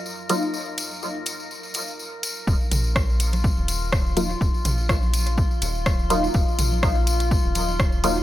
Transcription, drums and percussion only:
0.06 tambourine medium
0.29 closed hi-hat medium
0.29 tambourine medium
0.42 tambourine soft
0.54 tambourine medium
0.78 closed hi-hat medium
0.78 tambourine medium
0.91 tambourine soft
1.03 tambourine medium
1.26 closed hi-hat medium
1.26 tambourine medium
1.40 tambourine soft
1.51 tambourine soft
1.63 tambourine soft
1.74 closed hi-hat medium
1.74 tambourine loud
1.88 tambourine soft
1.99 tambourine soft
2.23 closed hi-hat medium
2.23 tambourine medium
2.37 tambourine soft
2.47 kick loud
2.47 tambourine medium
2.47 high conga soft
2.61 tambourine soft
2.71 closed hi-hat medium
2.71 mid tom medium
2.71 tambourine medium
2.84 tambourine soft
2.96 kick loud
2.96 cross-stick medium
2.96 tambourine soft
3.10 tambourine soft
3.20 closed hi-hat medium
3.20 tambourine medium
3.33 closed hi-hat soft
3.33 tambourine soft
3.33 high conga soft
3.44 kick loud
3.44 tambourine soft
3.57 tambourine soft
3.68 closed hi-hat medium
3.68 tambourine medium
3.82 tambourine soft
3.92 kick loud
3.92 cross-stick medium
3.92 tambourine soft
4.06 tambourine soft
4.17 closed hi-hat medium
4.17 tambourine medium
4.17 high conga soft
4.30 tambourine soft
4.41 kick loud
4.41 tambourine medium
4.54 tambourine soft
4.65 closed hi-hat medium
4.65 mid tom loud
4.65 tambourine medium
4.78 tambourine soft
4.89 kick loud
4.89 cross-stick medium
4.89 tambourine medium
5.03 tambourine soft
5.03 high conga soft
5.14 closed hi-hat medium
5.14 tambourine medium
5.26 closed hi-hat soft
5.26 tambourine soft
5.38 kick loud
5.38 tambourine medium
5.51 tambourine soft
5.62 closed hi-hat medium
5.62 tambourine medium
5.75 tambourine soft
5.86 kick loud
5.86 cross-stick medium
5.86 tambourine medium
5.86 high conga soft
5.99 tambourine soft
6.10 closed hi-hat medium
6.10 tambourine medium
6.24 tambourine soft
6.34 kick loud
6.34 tambourine medium
6.48 tambourine soft
6.59 closed hi-hat medium
6.59 mid tom medium
6.59 tambourine loud
6.72 tambourine soft
6.72 high conga soft
6.83 kick loud
6.83 cross-stick medium
6.83 tambourine medium
6.95 tambourine soft
7.07 closed hi-hat medium
7.07 tambourine medium
7.20 closed hi-hat soft
7.20 tambourine soft
7.31 kick loud
7.31 tambourine medium
7.44 tambourine soft
7.55 closed hi-hat medium
7.55 tambourine medium
7.55 high conga soft
7.68 tambourine soft
7.80 kick loud
7.80 cross-stick medium
7.80 tambourine medium
7.92 tambourine soft
8.04 closed hi-hat medium
8.04 tambourine medium
8.17 tambourine soft

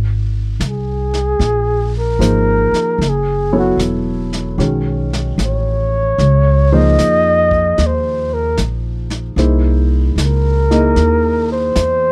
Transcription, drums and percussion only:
0.60 snare soft
0.60 hi-hat pedal soft
1.14 snare soft
1.40 brush sweep soft
1.40 snare soft
2.21 snare soft
2.21 hi-hat pedal soft
2.74 snare soft
3.01 brush sweep soft
3.01 snare soft
3.79 snare soft
3.79 hi-hat pedal soft
4.33 snare soft
4.60 brush sweep soft
4.60 snare soft
5.13 snare soft
5.39 snare soft
5.39 hi-hat pedal soft
6.19 brush sweep soft
6.19 snare soft
6.99 snare soft
6.99 hi-hat pedal soft
7.51 kick soft
7.78 brush sweep soft
7.78 snare soft
8.57 snare soft
8.57 hi-hat pedal soft
9.10 snare soft
9.38 brush sweep soft
9.38 snare soft
10.18 snare soft
10.18 hi-hat pedal soft
10.71 snare soft
10.96 brush sweep soft
10.96 snare soft
11.75 snare soft
11.75 hi-hat pedal medium

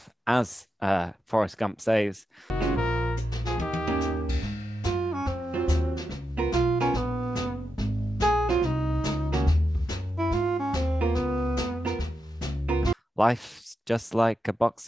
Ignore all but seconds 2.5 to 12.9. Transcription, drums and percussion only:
2.61 snare soft
2.75 brush sweep soft
3.17 hi-hat pedal medium
3.32 snare medium
3.45 snare medium
3.59 high tom medium
3.73 high tom medium
3.87 floor tom medium
4.00 snare soft
4.00 hi-hat pedal medium
4.29 kick medium
4.29 crash medium
4.43 brush sweep soft
4.43 snare soft
4.83 snare medium
4.83 hi-hat pedal medium
5.26 brush sweep soft
5.26 snare soft
5.68 snare medium
5.68 hi-hat pedal medium
5.97 snare soft
6.10 brush sweep soft
6.10 snare soft
6.52 snare medium
6.52 hi-hat pedal soft
6.80 snare soft
6.94 brush sweep soft
6.94 snare soft
7.35 snare medium
7.35 hi-hat pedal medium
7.78 brush sweep medium
7.78 snare soft
8.20 snare medium
8.20 hi-hat pedal medium
8.48 snare soft
8.62 brush sweep soft
8.62 snare soft
9.04 snare medium
9.04 hi-hat pedal medium
9.32 snare soft
9.47 brush sweep soft
9.47 snare soft
9.75 kick medium
9.89 snare medium
9.89 hi-hat pedal medium
10.31 brush sweep soft
10.31 snare soft
10.73 snare medium
10.73 hi-hat pedal soft
11.15 brush sweep soft
11.15 snare soft
11.57 snare medium
11.57 hi-hat pedal medium
11.86 snare soft
11.99 brush sweep soft
11.99 snare soft
12.41 snare medium
12.41 hi-hat pedal medium
12.84 brush sweep medium
12.84 snare soft

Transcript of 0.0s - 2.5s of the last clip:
as uh, Forrest Gump says,